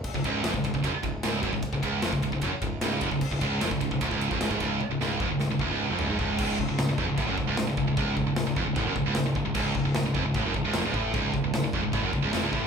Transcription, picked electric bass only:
X:1
M:4/4
L:1/16
Q:1/4=151
K:C#
V:1 name="Picked electric bass" clef=bass
z C,,, C,,,2 E,,, C,,, C,,, C,,, F,,, z C,,,2 C,,,2 F,,, C,,, | z C,,, C,,,2 E,,, C,,, C,,, C,,, F,,, z C,,,2 C,,,2 F,,, C,,, | z C,,, C,,,2 E,,, C,,, C,,, C,,, =D,,, C,,,2 E,,, C,,, G,,, C,,,2 | z C,,, C,,,2 E,,, C,,, C,,, C,,, =D,,, C,,,2 E,,, C,,, G,,, C,,,2 |
C,,,2 C,,, C,,, C,,, C,,, E,,, C,,, =A,,, F,,, C,,, C,,, C,,, C,,, C,,, C,,, | C,,,2 C,,, C,,, C,,, C,,, E,,, C,,, =A,,, F,,, C,,, C,,, C,,, C,,, C,,, C,,, | C,,,2 C,,, C,,, C,,, C,,, E,,, C,,, =A,,, F,,, C,,, C,,, E,,, C,,, A,,,2 | C,,,2 C,,, C,,, C,,, C,,, E,,, C,,, =A,,, F,,, C,,, C,,, E,,, C,,, A,,,2 |]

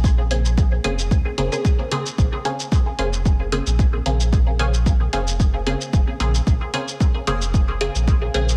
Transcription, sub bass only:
X:1
M:4/4
L:1/16
Q:"Swing 16ths" 1/4=112
K:Bbm
V:1 name="Sub bass" clef=bass
B,,,6 F,,,2 D,, z F,,, z4 z | B,,, z4 z F,,,4- F,,, B,,,3 B,,,2- | B,,,6 F,,,4- F,,, z F,,, z B,,, z | B,,, z4 z F,,,4- F,,, B,,,3 B,,,2 |]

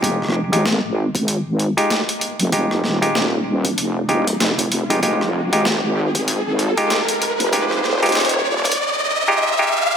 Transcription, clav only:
X:1
M:4/4
L:1/16
Q:"Swing 16ths" 1/4=96
K:Fm
V:1 name="Clav"
[A,EFG]2 z [A,EFG] z6 z [A,EFG]2 z3 | [A,EFG]3 [A,EFG]2 z4 z [A,EFG] z4 [A,EFG] | [A,EFG]2 z [A,EFG] z6 z [A,EFG]2 z3 | [A,EFG]3 [A,EFG]2 z6 [A,EFG]2 [A,EFG]3 |]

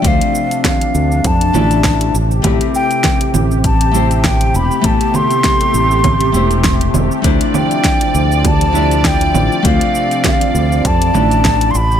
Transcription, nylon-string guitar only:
X:1
M:4/4
L:1/8
Q:"Swing 16ths" 1/4=100
K:Ddor
V:1 name="Nylon-string guitar"
[A,CDFc]4- [A,CDFc] [A,DEFd]2 z | [A,CEGB]4- [A,CEGB] [A,CEGc]3 | [A,B,CEG]4- [A,B,CEG] [A,CEGc]3 | [A,DEFc]4- [A,DEFc] [A,DEFd]3 |
[A,CDFc]4- [A,CDFc] [A,DEFd]2 z |]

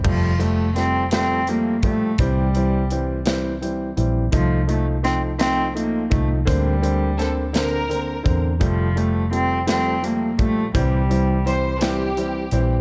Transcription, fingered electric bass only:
X:1
M:6/8
L:1/8
Q:3/8=56
K:F
V:1 name="Fingered electric bass" clef=bass
F,,,4- F,,, B,,, | C,,4- C,, B,,, | C,,4- C,, C,, | D,,4- D,, E,, |
F,,,4- F,,, B,,, | C,,4- C,, B,,, |]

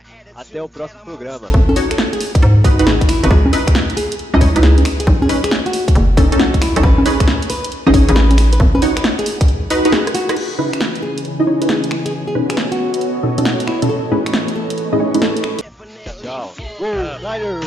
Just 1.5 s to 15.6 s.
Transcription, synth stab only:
X:1
M:4/4
L:1/16
Q:"Swing 16ths" 1/4=136
K:C#m
V:1 name="Synth stab"
z2 [DFc] z6 z [DFB] [DFB] z3 [DFB] | z2 [DEB] z6 [DEd] [DEc] [DEB]3 z2 | z2 [CDB] z6 z [CDA] [CDA] z3 [CDA] | z2 [CDGB] z6 [CDGd] [CDGc] [CDGB]4- [CDGB] |
z2 [DFc] z6 z [DFB] [DFB] z3 [DFB] | z2 [C,DEB] z6 [C,DEd] [C,DEc] [C,DEB]3 z2 | z2 [B,,CDB] z6 z [B,,CDA] [B,,CDA] z3 [B,,CDA] | z2 [A,,CDEGB] z6 [A,,CDEGd] [A,,CDEGc] [A,,CDEGB]4- [A,,CDEGB] |]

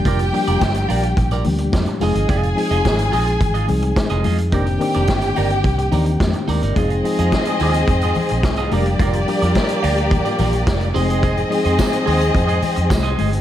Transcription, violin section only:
X:1
M:4/4
L:1/8
Q:1/4=107
K:Fdor
V:1 name="Violin section"
[Gg]6 z [Aa]- | [Aa]6- [Aa] z | [Gg]6- [Gg] z | [CAe]6- [CAe] [B,Gd]- |
[B,Gd]6- [B,Gd] [CAe]- | [CAe]8 |]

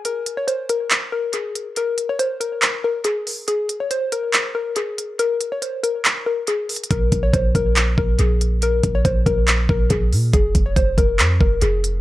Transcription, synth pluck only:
X:1
M:4/4
L:1/16
Q:1/4=140
K:Bbm
V:1 name="Synth pluck"
B3 d c2 B4 B2 A4 | B3 d c2 B4 B2 A4 | A3 d c2 B4 B2 A4 | B3 d c2 B4 B2 A4 |
B3 d c2 B4 B2 A4 | B3 d c2 B4 B2 A4 | A3 d c2 B4 B2 A4 |]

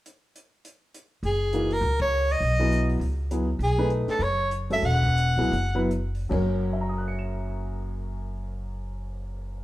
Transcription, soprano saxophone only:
X:1
M:4/4
L:1/8
Q:"Swing" 1/4=196
K:F#mix
V:1 name="Soprano saxophone"
z8 | G3 A2 c2 d- | d3 z4 z | G2 z =A c2 z e |
f6 z2 | z8 | z8 |]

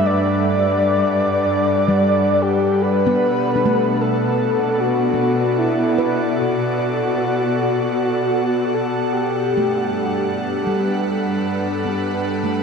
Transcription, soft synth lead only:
X:1
M:4/4
L:1/8
Q:1/4=76
K:Bphr
V:1 name="Soft synth lead"
d6 G B- | B2 A2 F2 E2 | F6 A G- | G2 z6 |]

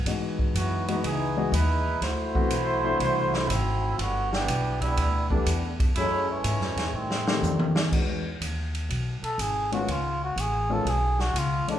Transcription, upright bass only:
X:1
M:4/4
L:1/8
Q:"Swing" 1/4=122
K:E
V:1 name="Upright bass" clef=bass
G,,2 F,,2 C,,2 D,,2 | =D,,2 B,,,2 =C,,2 G,,,2 | =G,,,2 B,,,2 =D,,2 E,,2 | F,,2 (3G,, F,, E,, A,,2 =F,,2 |
E,,2 D,,2 B,,, z G,,,2 | C,,2 A,,,2 B,,,2 C,, z |]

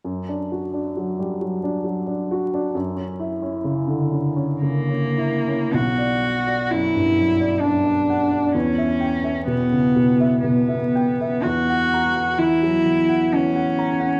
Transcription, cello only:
X:1
M:3/4
L:1/8
Q:1/4=65
K:Bm
V:1 name="Cello"
z6 | z4 ^A,2 | F2 E2 D2 | C2 B,2 B,2 |
F2 E2 C2 |]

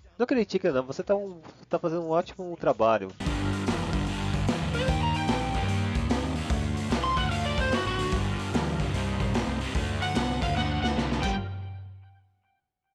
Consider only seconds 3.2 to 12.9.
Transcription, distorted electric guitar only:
X:1
M:4/4
L:1/8
Q:"Swing" 1/4=148
K:Gm
V:1 name="Distorted electric guitar" clef=bass
[G,,D,]2 [G,,=E,] [G,,D,] [G,,D,]2 [G,,E,] [G,,D,] | [E,B,]2 [E,C] [E,B,] [E,B,]2 [E,C] [E,B,] | [D,A,]2 [D,=B,] [D,A,] [D,A,]2 [D,B,] [D,A,] | [G,,D,]2 [G,,=E,] [G,,D,] [C,G,]2 [C,A,] [C,G,] |
[D,A,]2 [D,=B,] [D,A,] [D,A,]2 [D,B,] [G,,D,G,] | z8 |]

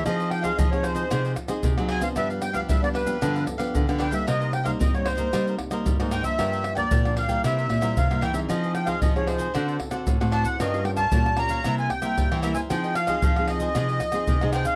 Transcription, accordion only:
X:1
M:4/4
L:1/16
Q:1/4=114
K:Fm
V:1 name="Accordion"
e2 g f e d c4 z4 a f | =e2 g f e =d =B4 z4 g e | e2 g f e d c4 z4 g =e- | =e3 =d3 f2 e4 f2 g e |
e2 g f e d c4 z4 =a ^f | e2 g =a3 b3 _a g4 =e a | g2 f4 e8 g f |]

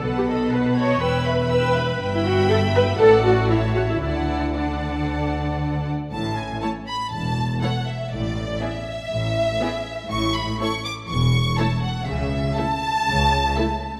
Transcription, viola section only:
X:1
M:4/4
L:1/16
Q:1/4=121
K:D
V:1 name="Viola section"
z G A2 B2 c2 B4 B4 | z E F2 A2 B2 A2 F2 E2 F E | E4 D8- D2 z2 | [K:A] z4 [A,E]4 z4 [A,E]4 |
z4 [B,E]4 z4 [B,E]4 | z4 [A,E]4 z4 [A,E]4 | z4 [A,E]4 z4 [A,E]4 |]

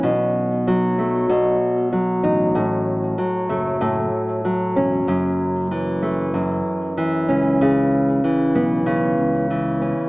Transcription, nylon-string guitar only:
X:1
M:4/4
L:1/8
Q:1/4=95
K:A
V:1 name="Nylon-string guitar" clef=bass
B,,2 F, A, B,,2 F, ^D | A,,2 F, A, A,,2 F, C | F,,2 E, A, F,,2 E, C | C,2 E, B, C,2 E, C |]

